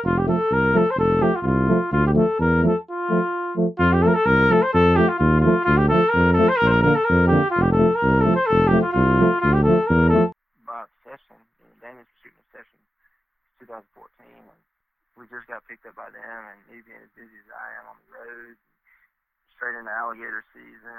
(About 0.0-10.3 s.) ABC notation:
X:1
M:2/4
L:1/16
Q:"Swing 16ths" 1/4=128
K:F
V:1 name="Trumpet"
F G A2 B2 A c | A2 G F/2 F/2 F4 | F G A2 B2 A z | F6 z2 |
F G A/2 B/2 A B2 A c | A2 G F F2 F2 | F G A2 B2 A c | B/2 c/2 B B A B2 G2 |
F G A2 B2 A c | A2 G F F4 | F G A2 B2 A z |]
V:2 name="Euphonium"
z2 A,2 z2 A,2 | z2 A,2 z2 A,2 | z2 A,2 z2 A,2 | z2 A,2 z2 A,2 |
z2 A,2 z2 A,2 | z2 A,2 z2 A,2 | z2 A,2 z2 A,2 | z2 B,2 z2 B,2 |
z2 A,2 z2 A,2 | z2 A,2 z2 A,2 | z2 A,2 z2 A,2 |]
V:3 name="Euphonium" clef=bass
z2 F,2 z2 F,2 | z2 F,2 z2 F,2 | z2 F,2 z2 F,2 | z2 F,2 z2 F,2 |
z2 F,2 z2 F,2 | z2 F,2 z2 F,2 | z2 F,2 z2 F,2 | z2 D,2 z2 D,2 |
z2 F,2 z2 F,2 | z2 F,2 z2 F,2 | z2 F,2 z2 F,2 |]
V:4 name="Tuba" clef=bass
F,,,4 C,,4 | F,,,4 C,,4 | D,,4 E,,4 | z8 |
F,,4 C,,4 | F,,4 _E,,4 | D,,4 F,,4 | B,,,4 F,,4 |
F,,,4 C,,4 | F,,,4 C,,4 | D,,4 E,,4 |]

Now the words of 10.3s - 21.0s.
by session, you know, Daniels was shooting a session 2014, and we just got picked up by them, and me being as busy as I am on the road, straight into alligator season,